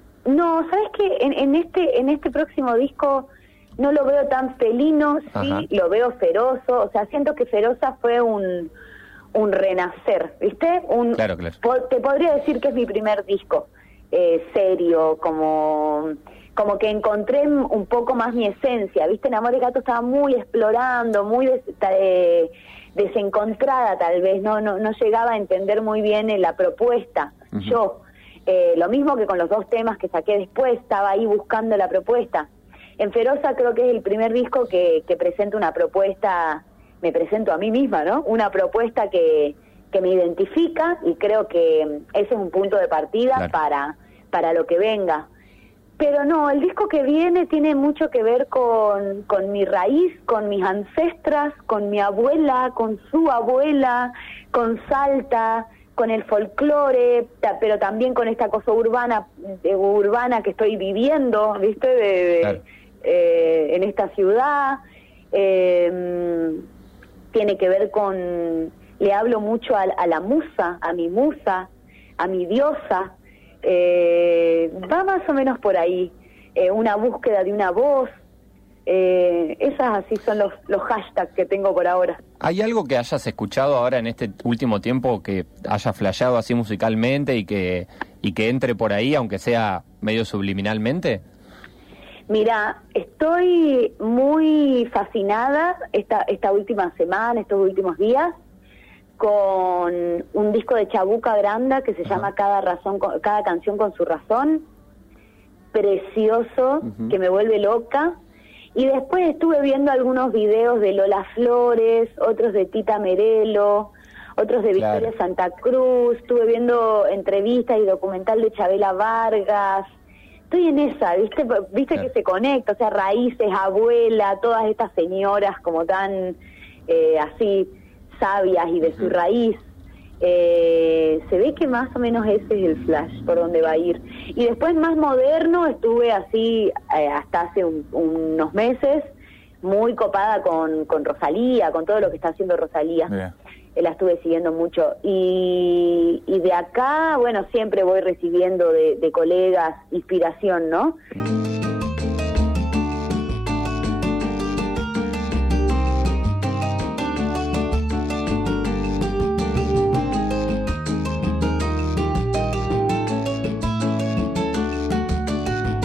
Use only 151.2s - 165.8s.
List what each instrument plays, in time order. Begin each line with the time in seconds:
Already playing: upright bass A2, cuban tres D#4
151.24 nylon-string guitar D#3 A3, high bongo, high conga, long guiro, claves, maracas
151.29 nylon-string guitar C4
151.44 cuban tres A4, high bongo, high conga, maracas
151.61 nylon-string guitar D#3 A3 C4, cuban tres D#4, high bongo, high conga, short guiro, claves, maracas
151.80 upright bass D#2, cuban tres C5, muted nylon-string guitar stroke, high conga, short guiro, maracas
151.98 nylon-string guitar D#3 A3 C4, high bongo, high conga, long guiro, maracas
152.18 cuban tres D#4, high conga, maracas
152.35 upright bass D2, nylon-string guitar D#3 A3 C4, high bongo, low bongo, high conga, short guiro, claves, maracas
152.54 nylon-string guitar A3 C4, cuban tres A4, high bongo, high conga, short guiro, maracas
152.72 nylon-string guitar D3 A3 D4 F#4, cuban tres D4, high bongo, high conga, long guiro, maracas
152.91 high bongo, high conga, claves, maracas
153.10 nylon-string guitar D3 A3 D4 F#4, cuban tres F#4, high bongo, high conga, short guiro, maracas
153.29 upright bass A1, muted nylon-string guitar stroke, high bongo, high conga, short guiro, maracas
153.46 nylon-string guitar D3 A3 D4 F#4, cuban tres D4, high bongo, high conga, long guiro, maracas
153.65 cuban tres F#4, high conga, claves, maracas
153.83 upright bass G1, nylon-string guitar D3 A3 D4 F#4, high bongo, low bongo, high conga, short guiro, maracas
154.02 nylon-string guitar A3 D4 F#4, cuban tres D4, high bongo, high conga, short guiro, maracas
154.20 nylon-string guitar D3 G3 A#3 D4 G4, high bongo, high conga, long guiro, claves, maracas
154.39 cuban tres G4, high bongo, high conga, maracas
154.57 nylon-string guitar G3 A#3 D4 G4, cuban tres D4, high bongo, high conga, short guiro, claves, maracas
154.75 upright bass D2, cuban tres A#4, muted nylon-string guitar stroke, high bongo, high conga, short guiro, maracas
154.94 nylon-string guitar D3 G3 A#3 D4 G4, high bongo, high conga, long guiro, maracas
155.13 cuban tres D4, high conga, maracas
155.31 upright bass C2, nylon-string guitar G3 A#3 D4 G4, high bongo, low bongo, high conga, short guiro, claves, maracas
155.50 nylon-string guitar G3 A#3 D4 G4, cuban tres G4, high bongo, high conga, short guiro, maracas
155.68 nylon-string guitar C3 D#3 G3 C4 G4, cuban tres C4, high bongo, high conga, long guiro, maracas
155.86 high bongo, high conga, claves, maracas
156.05 nylon-string guitar D#3 G3 C4 G4, cuban tres D#4, high bongo, high conga, short guiro, maracas
156.23 upright bass G2, muted nylon-string guitar stroke, high bongo, high conga, short guiro, maracas
156.42 nylon-string guitar C3 D#3 G3 C4 G4, cuban tres C4, high bongo, high conga, long guiro, maracas
156.61 cuban tres D#4, high conga, claves, maracas
156.78 upright bass D2, nylon-string guitar D#3 G3 C4 G4, high bongo, low bongo, high conga, short guiro, maracas
156.97 nylon-string guitar D#3 G3 C4 G4, cuban tres D4, high bongo, short guiro, maracas
157.16 nylon-string guitar D3 A3 D4 F#4, high bongo, high conga, long guiro, claves, maracas
157.35 cuban tres F#4, high bongo, high conga, maracas
157.53 nylon-string guitar D3 A3 D4 F#4, cuban tres D4, high bongo, high conga, short guiro, claves, maracas
157.71 upright bass D2, cuban tres A4, muted nylon-string guitar stroke, high bongo, high conga, short guiro, maracas
157.89 nylon-string guitar D3 A3 D4 F#4, high bongo, high conga, long guiro, maracas
158.08 cuban tres D4, high conga, maracas
158.27 upright bass G1, nylon-string guitar D3 A3 D4 F#4, high bongo, low bongo, high conga, short guiro, claves, maracas
158.45 nylon-string guitar A3 D4 F#4, cuban tres A#4, high bongo, high conga, short guiro, maracas
158.64 nylon-string guitar D3 G3 A#3 D4 G4, cuban tres D4, high bongo, high conga, long guiro, maracas
158.83 high bongo, high conga, claves, maracas
159.01 nylon-string guitar G3 A#3 D4 G4, cuban tres G4, high bongo, high conga, short guiro, maracas
159.19 upright bass D2, muted nylon-string guitar stroke, high bongo, high conga, short guiro, maracas
159.38 nylon-string guitar D3 G3 A#3 D4 G4, cuban tres D4, high conga, long guiro, maracas
159.56 cuban tres G4, high bongo, low conga, claves, maracas
159.74 upright bass G#1, nylon-string guitar G3 A#3 D4 G4, low conga, short guiro, maracas
159.93 nylon-string guitar G3 A#3 D4 G4, cuban tres C4, low bongo, low conga, short guiro, maracas
160.11 nylon-string guitar D#3 G#3 C4 D#4 G#4, high bongo, high conga, long guiro, claves, maracas
160.30 cuban tres C5, high bongo, high conga, maracas
160.48 nylon-string guitar G#3 C4 D#4 G#4, high bongo, high conga, short guiro, claves, maracas
160.67 upright bass D#2, cuban tres D#4, muted nylon-string guitar stroke, high bongo, high conga, short guiro, maracas
160.86 nylon-string guitar D#3 G#3 C4 D#4 G#4, high bongo, high conga, long guiro, maracas
161.05 cuban tres C5, high bongo, high conga, maracas
161.22 upright bass D#2, nylon-string guitar G#3 C4 D#4 G#4, high bongo, low bongo, high conga, short guiro, claves, maracas
161.41 nylon-string guitar G#3 C4 D#4 G#4, cuban tres A#4, high conga, short guiro, maracas
161.59 nylon-string guitar D#3 G3 D#4 F4, cuban tres D#4, high bongo, high conga, long guiro, maracas
161.78 high bongo, high conga, claves, maracas
161.97 nylon-string guitar D#3 G3 D#4 F4, cuban tres G4, high bongo, high conga, short guiro, maracas
162.15 upright bass A#1, muted nylon-string guitar stroke, high bongo, high conga, short guiro, maracas
162.33 nylon-string guitar D#3 G3 D#4 F4, cuban tres D#5, high bongo, high conga, long guiro, maracas
162.52 cuban tres G4, high bongo, high conga, claves, maracas
162.70 upright bass A1, nylon-string guitar D#3 G3 D#4 F4, high bongo, low bongo, high conga, short guiro, maracas
162.89 nylon-string guitar G3 D#4 F4, cuban tres A4, high conga, short guiro, maracas
163.07 nylon-string guitar E3 A3 C#4 E4, high bongo, high conga, long guiro, claves, maracas
163.26 cuban tres C#5, high bongo, high conga, maracas
163.44 nylon-string guitar E3 A3 C#4 E4, high bongo, high conga, short guiro, claves, maracas
163.61 upright bass A2, cuban tres E4, muted nylon-string guitar stroke, high bongo, high conga, short guiro, maracas
163.80 nylon-string guitar E3 A3 C#4 E4, high bongo, high conga, long guiro, maracas
163.99 cuban tres C#5, high bongo, high conga, maracas
164.17 upright bass D2, nylon-string guitar E3 A3 C#4 E4, high bongo, low bongo, high conga, short guiro, claves, maracas
164.35 nylon-string guitar A3 C#4 E4, cuban tres A4, high conga, short guiro, maracas
164.53 nylon-string guitar D3 A3 D4 F#4, cuban tres D4, high bongo, high conga, long guiro, maracas
164.73 high bongo, high conga, claves, maracas
164.90 nylon-string guitar D3 A3 D4 F#4, cuban tres F#4, high bongo, high conga, short guiro, maracas
165.09 upright bass D2, muted nylon-string guitar stroke, high bongo, high conga, short guiro, maracas
165.27 nylon-string guitar D3 A3 D4 F#4, cuban tres D5, high bongo, high conga, long guiro, maracas
165.46 upright bass A1, cuban tres F#4, high bongo, high conga, claves, maracas
165.64 upright bass G#1, nylon-string guitar D3 A3 D4 F#4, high bongo, low bongo, high conga, short guiro, maracas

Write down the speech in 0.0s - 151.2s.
no, ¿sabes qué? En, en este en este próximo disco no lo veo tan felino, sí, Ajá. lo veo ferozo, o sea, siento que Feroza fue un un renacer, ¿viste? Un Claro, claro. po- te podría decir que es mi primer disco eh, serio, como como que encontré un poco más mi esencia, ¿viste? En Amor de Gato estaba muy explorando, muy des- eh, desencontrada tal vez, no, no no llegaba a entender muy bien eh, la propuesta. Yo, eh, lo mismo que con los dos temas que saqué después, estaba ahí buscando la propuesta. En Feroza creo que es el primer disco que, que presenta una propuesta, me presento a mí misma, ¿no? Una propuesta que, que me identifica y creo que mm, ese es un punto de partida Claro. para, para lo que venga. Pero no, el disco que viene tiene mucho que ver con, con mi raíz, con mis ancestras, con mi abuela, con su abuela, con Salta, con el folclore, pero también con esta cosa urbana, urbana que estoy viviendo, ¿viste? De, de- Claro. eh, en esta ciudad. Eh, tiene que ver con, le hablo mucho a, a la musa, a mi musa, a mi diosa. Eh, va más o menos por ahí, eh, una búsqueda de una voz. Eh, esas así son los, los hashtags que tengo por ahora. ¿Hay algo que hayas escuchado ahora en este último tiempo que haya flasheado así musicalmente y que, y que entre por ahí, aunque sea medio subliminalmente? Mira, estoy muy fascinada esta, esta última semana, estos últimos días, con un disco de Chabuca Granda que se llama Cada razón, cada canción con su razón, precioso, que me vuelve loca. Y después estuve viendo algunos videos de Lola Flores, otros de Tita Merelo, otros de Claro. Victoria Santa Cruz, estuve viendo entrevistas y documental de Chabela Vargas. Estoy en esa, ¿viste? Viste Claro. que se conecta, o sea, raíces, abuela, todas estas señoras como tan eh, así sabias y de su raíz. Eh, se ve que más o menos ese es el flash por donde va a ir. Y después más moderno, estuve así eh, hasta hace un- unos meses, muy copada con, con Rosalía, con todo lo que está haciendo Rosalía. Eh, la estuve siguiendo mucho. Y, y de acá, bueno, siempre voy recibiendo de, de colegas inspiración, ¿no?